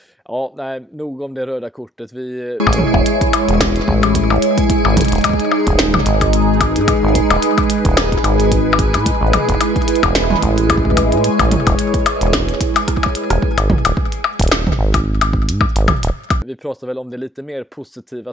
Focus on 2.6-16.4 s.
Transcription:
Already playing: G#3 E4 G#4 B4 C#5
2.67 A1, kick, percussion blips
2.73 closed hi-hat
2.79 mid tom
2.94 E1, kick, percussion blips
3.06 closed hi-hat
3.21 kick, closed hi-hat
3.33 closed hi-hat, percussion blips
3.49 E1, closed hi-hat
3.61 kick, snare, closed hi-hat, percussion blips
3.76 closed hi-hat
3.88 A1, kick
4.03 closed hi-hat, percussion blips
4.15 kick, closed hi-hat
4.30 A1, percussion blips
4.42 closed hi-hat
4.58 kick, closed hi-hat
4.70 G#3, kick, closed hi-hat
4.80 D#4
4.85 G#1 G#4, percussion blips
4.97 kick, closed hi-hat, mid tom
5.01 closed hi-hat
5.05 closed hi-hat
5.08 closed hi-hat
5.12 D#1, closed hi-hat
5.15 closed hi-hat
5.18 closed hi-hat
5.21 closed hi-hat
5.24 kick, closed hi-hat, percussion blips
5.29 kick
5.33 kick
5.40 closed hi-hat
5.52 percussion blips
5.67 D#1, kick, closed hi-hat
5.79 snare, closed hi-hat
5.94 kick, mid tom, percussion blips
6.06 G#1, closed hi-hat
6.21 kick, closed hi-hat, percussion blips
6.33 closed hi-hat
6.49 B4
6.61 kick, closed hi-hat, percussion blips
6.76 G#2, closed hi-hat
6.88 kick, closed hi-hat, percussion blips
7.03 G#1
7.15 kick, closed hi-hat
7.30 D#1, closed hi-hat, percussion blips
7.42 closed hi-hat
7.58 kick, closed hi-hat, percussion blips
7.70 closed hi-hat
7.85 D#1, kick, closed hi-hat
7.97 snare, closed hi-hat, percussion blips
8.12 kick, closed hi-hat
8.24 G#1, closed hi-hat, percussion blips
8.40 closed hi-hat
8.52 kick, closed hi-hat
8.73 percussion blips
8.79 kick, closed hi-hat
8.94 A2, closed hi-hat, percussion blips
9.06 G#3, kick, closed hi-hat
9.21 A1
9.33 E4, closed hi-hat, mid tom, percussion blips
9.49 E1, kick, closed hi-hat
9.61 closed hi-hat, percussion blips
9.76 kick, closed hi-hat
9.82 closed hi-hat
9.88 closed hi-hat
9.95 closed hi-hat
10.03 E1, kick, closed hi-hat, percussion blips
10.15 snare, closed hi-hat
10.30 mid tom
10.32 mid tom
10.36 mid tom
10.38 mid tom
10.40 A1, kick, closed hi-hat, mid tom
10.58 closed hi-hat
10.70 kick, closed hi-hat, percussion blips
10.77 kick
10.85 kick
10.91 kick
10.97 kick, closed hi-hat, percussion blips
11.03 C#5
11.12 A2, closed hi-hat
11.24 closed hi-hat
11.39 A1, kick, closed hi-hat, percussion blips
11.51 closed hi-hat, mid tom
11.67 E1, kick, closed hi-hat, percussion blips
11.79 closed hi-hat
11.94 kick, closed hi-hat
12.06 closed hi-hat, percussion blips
12.21 E1, closed hi-hat
12.33 kick, snare, closed hi-hat, percussion blips
12.49 closed hi-hat
12.61 kick, closed hi-hat
12.76 closed hi-hat, percussion blips
12.88 kick, cross-stick, closed hi-hat
12.97 kick
13.03 kick, closed hi-hat, percussion blips
13.15 closed hi-hat
13.30 E1, cross-stick, closed hi-hat
13.42 kick
13.58 G#1, closed hi-hat, percussion blips
13.70 kick, mid tom
13.85 D#1, closed hi-hat, percussion blips
13.97 kick
14.12 closed hi-hat
14.24 percussion blips
14.39 D#1, kick, closed hi-hat
14.42 closed hi-hat
14.48 snare, closed hi-hat, percussion blips, shaker
14.67 kick, mid tom
14.79 G#1
14.94 kick, closed hi-hat, percussion blips
15.21 closed hi-hat, percussion blips
15.33 kick
15.49 G#2, closed hi-hat
15.61 kick, percussion blips
15.76 G#1, closed hi-hat
15.88 kick, mid tom, percussion blips, shaker
16.03 D#1, closed hi-hat
16.30 kick, closed hi-hat, percussion blips

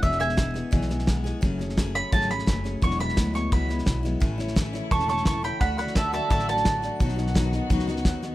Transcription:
0.02 E1 E2 B2 E3 G#3 B3 G#4 E5, kick, snare
0.12 snare
0.19 E3 G#3 B3 G#4 E5 G#5, snare
0.29 snare
0.37 E3 G#3 B3 G#4, kick, snare, hi-hat pedal
0.54 E3 G#3 B3 G#4, snare
0.71 B1 E2 B2 E3 G#3 B3 G#4, kick, snare
0.82 snare
0.89 E3 G#3 B3 G#4, snare
0.99 snare
1.06 E3 G#3 B3 G#4, kick, snare, hi-hat pedal
1.24 E3 G#3 B3 G#4, snare
1.41 F#1 F#2 C#3 F#3 A3 C#4 G#4, kick, snare
1.59 F#3 A3 C#4 G#4, snare
1.69 snare
1.77 F#3 A3 C#4 G#4, kick, snare, hi-hat pedal
1.95 F#3 A3 C#4 G#4 B5, snare
2.12 G#1 F#2 C#3 F#3 A3 C#4 G#4 A5, kick, snare
2.21 snare
2.29 F#3 A3 C#4 G#4 B5, snare
2.39 snare
2.46 F#1 F#3 A3 C#4 G#4, kick, snare, hi-hat pedal
2.64 F#3 A3 C#4 G#4, snare
2.82 E1 E2 B2 F#3 G#3 B3 E4 C#6, kick, snare
2.91 snare
2.99 F#3 G#3 B3 E4 B5, snare
3.09 snare
3.16 D2 F#3 G#3 B3 E4, kick, snare, hi-hat pedal
3.34 F#3 G#3 B3 E4 C#6, snare
3.52 C#2 E2 B2 F#3 G#3 B3 E4 B5, kick, snare
3.69 F#3 G#3 B3 E4, snare
3.79 snare
3.85 B1 F#3 G#3 B3 E4, kick, snare, hi-hat pedal
4.03 F#3 G#3 B3 E4, snare
4.20 A1 A2 C#3 E3 A3 C#4 E4, kick, snare
4.38 A3 C#4 E4, snare
4.48 snare
4.56 E3 A3 C#4 E4, kick, snare, hi-hat pedal
4.73 A3 C#4 E4, snare
4.91 E1 A2 E3 A3 C#4 E4 A5 C#6, kick, snare
5.00 snare
5.08 A3 C#4 E4 A5 C#6, snare
5.17 snare
5.25 E3 A3 C#4 E4 A5 C#6, kick, snare, hi-hat pedal
5.43 A3 C#4 E4 G5 B5, snare
5.61 D2 D3 F#3 A3 D4 F#4 F#5 B5, kick, snare
5.78 A3 D4 F#4 F#5 B5, snare
5.87 snare
5.95 D3 A3 D4 F#4 E5 A5, kick, snare, hi-hat pedal
6.13 A3 D4 F#4 E5 A5, snare
6.30 A1 D3 A3 D4 F#4 E5 A5, kick, snare
6.39 snare
6.48 A3 D4 F#4 A5, snare
6.57 snare
6.65 D3 A3 D4 F#4, kick, snare, hi-hat pedal
6.82 A3 D4 F#4, snare
7.00 B1 B2 D#3 F#3 B3 D#4 F#4, kick, snare
7.09 snare
7.16 B3 D#4 F#4, snare
7.27 snare
7.34 F#3 B3 D#4 F#4, kick, snare, hi-hat pedal
7.52 B3 D#4 F#4, snare
7.70 C#2 B2 F#3 B3 D#4 F#4, kick, snare
7.79 snare
7.88 B3 D#4 F#4, snare
7.96 snare
8.05 D#2 F#3 B3 D#4 F#4, kick, snare, hi-hat pedal
8.22 B3 D#4 F#4, snare

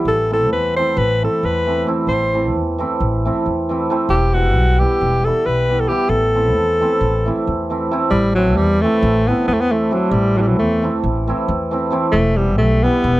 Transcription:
Already playing: E3 G3
0.05 A1 A4
0.30 E3 A3 C4 E4 A4
0.50 E2 B4
0.76 E3 A3 C4 E4 C5
0.97 A1 B4
1.22 E3 A3 C4 E4 A4
1.43 E2 B4
1.67 E3 A3 C4 E4
1.86 E3 A3 C4 E4
2.07 A1 C5
2.34 E3 A3 C4 E4
2.54 E2
2.78 E3 A3 C4 E4
3.00 A1
3.25 E3 A3 C4 E4
3.46 E2
3.69 E3 A3 C4 E4
3.90 E3 A3 C4 E4
4.09 E1 G4
4.34 E3 G3 B3 E4 F#4
4.55 B1
4.79 E3 G3 B3 E4 G4
5.01 E1
5.24 E3 G3 B3 E4 A4
5.46 B1 B4
5.69 E3 G3 B3 E4
5.80 A4
5.88 E3 G3 B3 E4 G4
6.09 A1 A4
6.34 E3 A3 C4 E4
6.55 E2
6.80 E3 A3 C4 E4
7.01 A1
7.26 E3 A3 C4 E4
7.47 E2
7.70 E3 A3 C4 E4
7.91 E3 A3 C4 E4
8.10 A1 G3
8.35 E3 F#3 A3 C4 E4
8.56 E2 G3
8.81 E3 A3 C4 E4
9.03 A1
9.28 E3 A3 B3 C4 E4
9.48 E2 B3
9.53 A3
9.61 B3
9.71 E3 A3 C4 E4
9.91 E3 F#3 A3 C4 E4
10.11 A1 G3
10.36 E3 F#3 A3 C4 E4
10.41 G3
10.48 F#3
10.59 E2 A3
10.82 E3 A3 C4 E4
11.04 A1
11.27 E3 A3 C4 E4
11.48 E2
11.71 E3 A3 C4 E4
11.91 E3 A3 C4 E4
12.12 E1 A3
12.36 E3 G3 B3 E4
12.58 B1 A3
12.83 E3 G3 B3 E4
13.04 E1

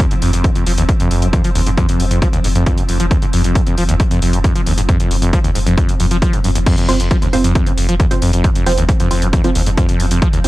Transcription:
Already playing: F3 C4
0.11 G#2, closed hi-hat
0.22 F1 F2, open hi-hat
0.33 F1 F2, closed hi-hat
0.44 F#2, kick, closed hi-hat
0.55 F2, closed hi-hat
0.66 F1 F3, open hi-hat
0.78 F1 D#2, closed hi-hat
0.89 G#2, kick, closed hi-hat
1.00 F2, closed hi-hat
1.11 F1 F2, open hi-hat
1.22 F1 F#2, closed hi-hat
1.33 F2, kick, closed hi-hat
1.44 F3, closed hi-hat
1.55 F1 D#2, open hi-hat
1.66 F1 G#2, closed hi-hat
1.78 F2, kick, closed hi-hat
1.89 F2, closed hi-hat
2.00 F1 F#2, open hi-hat
2.11 F1 F2, closed hi-hat
2.22 F3, kick, closed hi-hat
2.33 D#2, closed hi-hat
2.44 F1 G#2, open hi-hat
2.55 F1 F2, closed hi-hat
2.66 kick, closed hi-hat
2.78 F#2, closed hi-hat
2.89 F1 F2, open hi-hat
3.00 F1 F3, closed hi-hat
3.11 D#2, kick, closed hi-hat
3.22 G#2, closed hi-hat
3.33 F1 F2, open hi-hat
3.44 F1 F2, closed hi-hat
3.55 F#2, kick, closed hi-hat
3.67 F2, closed hi-hat
3.77 F1 F3, open hi-hat
3.89 F1 D#2, closed hi-hat
4.00 G#2, kick, closed hi-hat
4.11 F2, closed hi-hat
4.22 F1 F2, open hi-hat
4.33 F1 F#2, closed hi-hat
4.44 F2, kick, closed hi-hat
4.55 F3, closed hi-hat
4.66 F1 D#2, open hi-hat
4.78 F1 G#2, closed hi-hat
4.89 F2, kick, closed hi-hat
5.00 F2, closed hi-hat
5.11 F1 F#2, open hi-hat
5.22 F1 F2, closed hi-hat
5.33 F3, kick, closed hi-hat
5.44 D#2, closed hi-hat
5.55 F1 G#2, open hi-hat
5.67 F1 F2, closed hi-hat
5.78 kick, closed hi-hat
5.89 F#2, closed hi-hat
6.00 F1 F2, open hi-hat
6.11 F1 F3, closed hi-hat
6.22 F3, kick, closed hi-hat
6.33 F2, closed hi-hat
6.44 F1 F#2, open hi-hat
6.55 F1 D#2, closed hi-hat
6.66 F2 F3 C4, kick, closed hi-hat, crash
6.78 F2, closed hi-hat
6.89 F1 F#2 C4 F4 C5, open hi-hat
7.00 F1 F2, closed hi-hat
7.11 F3, kick, closed hi-hat
7.22 D#2, closed hi-hat
7.33 F1 G#2 C4 F4 C5, open hi-hat
7.44 F1 F2, closed hi-hat
7.55 F2, kick, closed hi-hat
7.67 F#2, closed hi-hat
7.78 F1 F2, open hi-hat
7.89 F1 F3, closed hi-hat
8.00 D#2, kick, closed hi-hat
8.11 G#2 C4 F4 C5, closed hi-hat
8.22 F1 F2, open hi-hat
8.33 F1 F2, closed hi-hat
8.44 F#2, kick, closed hi-hat
8.55 F2, closed hi-hat
8.66 F1 F3 C4 F4 C5, open hi-hat
8.78 F1 D#2, closed hi-hat
8.89 G#2, kick, closed hi-hat
9.00 F2, closed hi-hat
9.11 F1 F2 C4 F4 C5, open hi-hat
9.22 F1 F#2, closed hi-hat
9.33 F2, kick, closed hi-hat
9.44 F3 C4 F4 C5, closed hi-hat
9.55 F1 D#2, open hi-hat
9.66 F1 G#2, closed hi-hat
9.78 F2, kick, closed hi-hat
9.89 F2, closed hi-hat
10.00 F1 F#2, open hi-hat
10.11 F1 F2, closed hi-hat
10.22 F3, kick, closed hi-hat
10.33 D#2, closed hi-hat
10.44 F1 G#2 C4 F4 C5, open hi-hat

